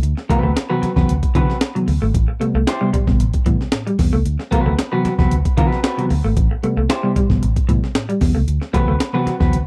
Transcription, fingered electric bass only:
0.02 0.13 D2 loud
0.43 0.52 D2 medium
0.82 muted fingered electric bass stroke soft
0.96 1.05 E2 medium
1.08 1.19 D2 medium
1.35 1.45 D3 loud
1.88 1.98 D2 medium
2.02 2.11 G#1 medium
2.14 2.25 A1 loud
2.54 2.64 C2 medium
2.93 muted fingered electric bass stroke soft
3.07 3.17 A1 medium
3.20 3.30 A1 medium
3.46 3.57 A2 loud
3.99 4.09 E2 medium
4.13 4.22 C#2 medium
4.25 4.36 D2 medium
4.66 4.75 D2 medium
5.05 muted fingered electric bass stroke soft
5.19 5.28 E2 medium
5.30 5.41 D2 medium
5.58 5.68 D3 loud
6.10 6.21 D2 medium
6.24 6.33 G#1 medium
6.37 6.47 A1 loud
6.77 6.86 C2 medium
7.16 muted fingered electric bass stroke soft
7.30 7.39 A1 medium
7.42 7.52 A1 medium
7.69 7.79 A2 loud
8.21 8.31 E2 loud
8.35 8.44 C#2 medium
8.48 8.58 D2 medium
8.88 8.97 D2 medium
9.26 muted fingered electric bass stroke soft
9.41 9.52 E2 medium
9.52 9.63 D2 medium

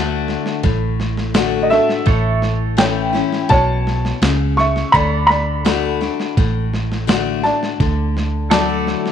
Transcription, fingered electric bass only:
0.00 0.35 D2 loud
0.64 1.78 A1 medium
2.07 3.21 A1 medium
3.51 4.11 B1 medium
4.22 4.83 C#2 medium
4.94 6.08 D2 medium
6.37 7.51 A1 medium
7.80 8.94 D2 medium

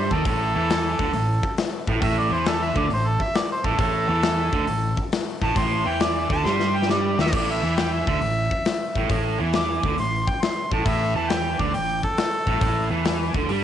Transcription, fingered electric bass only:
0.11 0.24 D#2 medium
0.25 0.53 A1 loud
0.56 0.97 E2 medium
0.99 1.12 D2 medium
1.13 1.41 A1 medium
1.88 2.01 A1 medium
2.02 2.30 A1 medium
2.31 2.73 E2 medium
2.76 2.89 D2 loud
2.91 3.19 A1 medium
3.64 3.78 A1 loud
3.79 4.07 A1 loud
4.08 4.50 E2 loud
4.53 4.66 D2 medium
4.67 4.95 A1 medium
5.42 5.55 A1 medium
5.56 5.84 A1 loud
5.86 6.27 E2 medium
6.30 6.44 D2 medium
6.45 7.15 G2 medium
7.19 7.32 D#2 medium
7.33 7.61 A1 loud
7.63 8.04 E2 medium
8.07 8.20 D2 medium
8.22 8.50 A1 medium
8.96 9.09 A1 medium
9.10 9.37 A1 medium
9.40 9.81 E2 medium
9.83 9.97 D2 medium
9.98 10.26 A1 medium
10.71 10.85 A1 medium
10.86 11.13 A1 loud
11.15 11.56 E2 medium
11.59 11.72 D2 medium
11.74 12.01 A1 medium
12.47 12.60 A1 medium
12.61 12.89 A1 medium
12.91 13.32 E2 medium
13.34 13.48 D2 medium
13.49 13.63 G2 medium

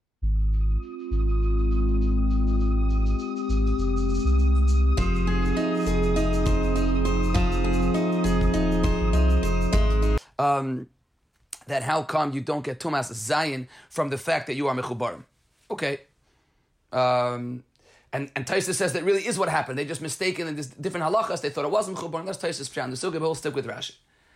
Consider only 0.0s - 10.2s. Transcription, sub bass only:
0.22 0.77 G#1 medium
1.11 3.14 G#1 medium
3.49 3.72 G#1 medium
3.78 4.18 F1 medium
4.24 4.92 C2 medium
4.98 5.52 F1 medium
5.86 7.89 F1 medium
8.24 8.48 F1 medium
8.54 8.94 D#1 medium
9.01 9.13 G#1 medium
9.14 9.37 C2 medium
9.42 9.66 F1 medium
9.73 10.18 G#1 medium

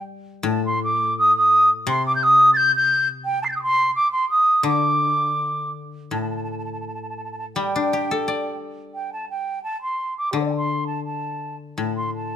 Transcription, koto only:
0.00 1.18 G3 medium
0.43 1.88 A2 medium
1.87 3.95 C3 medium
4.63 6.85 D3 medium
6.11 8.26 A2 soft
7.56 9.64 G3 soft
7.76 9.13 D4 soft
7.93 9.30 G4 soft
8.11 9.48 A4 soft
8.28 9.65 D5 soft
10.33 12.36 D3 soft
11.78 12.36 A2 soft

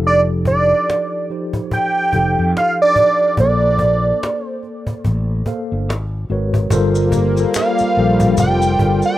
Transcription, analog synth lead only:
0.07 0.21 D5 loud
0.47 1.26 D5 loud
1.73 2.51 G5 loud
2.58 2.79 F5 medium
2.82 3.35 D5 medium
3.40 4.47 D5 medium
4.47 5.01 C5 medium
7.57 8.35 F5 loud
8.40 9.01 G5 loud
9.06 9.17 G5 loud

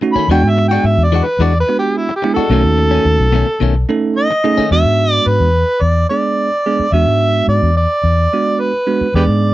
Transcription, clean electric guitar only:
0.02 muted clean electric guitar stroke soft
0.16 0.29 D#3 medium
0.16 0.30 A3 soft
0.16 0.30 C#4 medium
0.29 0.44 E3 medium
0.29 0.44 G#3 medium
0.29 0.44 D4 medium
0.29 0.43 F#4 medium
0.44 muted clean electric guitar stroke medium
0.57 muted clean electric guitar stroke soft
0.71 0.85 G#3 soft
0.71 0.85 D4 medium
0.71 0.85 F#4 medium
0.85 muted clean electric guitar stroke soft
1.12 1.27 E3 medium
1.12 1.27 G#3 medium
1.12 1.26 D4 medium
1.12 1.25 F#4 medium
1.26 muted clean electric guitar stroke soft
1.40 1.54 E3 medium
1.40 1.55 G#3 medium
1.40 1.54 D4 medium
1.40 1.53 F#4 medium
1.68 muted clean electric guitar stroke soft
2.09 muted clean electric guitar stroke soft
2.22 muted clean electric guitar stroke soft
2.36 2.52 G#3 soft
2.36 2.51 D4 medium
2.36 2.50 F#4 medium
2.50 2.65 B2 medium
2.50 2.65 D#3 medium
2.50 2.64 A3 medium
2.50 2.63 C#4 medium
2.64 muted clean electric guitar stroke soft
2.78 muted clean electric guitar stroke soft
2.91 3.05 D#3 medium
2.91 3.05 A3 medium
2.91 3.05 C#4 medium
3.05 muted clean electric guitar stroke soft
3.33 3.48 B2 medium
3.33 3.48 D#3 medium
3.33 3.47 A3 medium
3.33 3.46 C#4 medium
3.48 muted clean electric guitar stroke medium
3.60 3.75 B2 medium
3.60 3.76 D#3 medium
3.60 3.75 A3 medium
3.60 3.74 C#4 medium
3.76 muted clean electric guitar stroke soft
3.89 muted clean electric guitar stroke soft
4.31 muted clean electric guitar stroke medium
4.44 muted clean electric guitar stroke soft
4.58 4.73 D#3 soft
4.58 4.73 A3 medium
4.58 4.72 C#4 medium

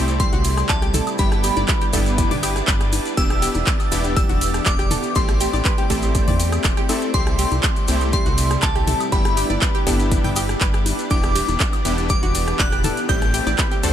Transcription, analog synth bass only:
0.00 0.27 C2 medium
0.33 0.64 C2 loud
0.69 1.01 C2 loud
1.19 1.51 G1 loud
1.57 1.65 G1 medium
1.93 2.25 G1 medium
2.31 2.62 G1 loud
2.68 3.00 G1 loud
3.17 3.49 E1 loud
3.55 3.64 E1 medium
3.92 4.24 E1 medium
4.29 4.61 E1 loud
4.66 4.98 E1 loud
5.16 5.48 A1 loud
5.53 5.62 A1 medium
5.90 6.22 A1 medium
6.28 6.59 E2 medium
6.65 6.74 E1 medium
7.14 7.46 C2 loud
7.52 7.60 C2 medium
7.88 8.20 C2 medium
8.26 8.57 C2 loud
8.63 8.95 C2 loud
9.12 9.44 G1 loud
9.50 9.59 G1 medium
9.87 10.19 G1 medium
10.24 10.56 G1 loud
10.61 10.93 G1 loud
11.11 11.43 E1 loud
11.48 11.57 E1 medium
11.85 12.17 E1 medium
12.23 12.54 E1 loud
12.59 12.91 E1 loud
13.09 13.41 A1 loud
13.47 13.55 A1 loud
13.83 13.93 D2 medium

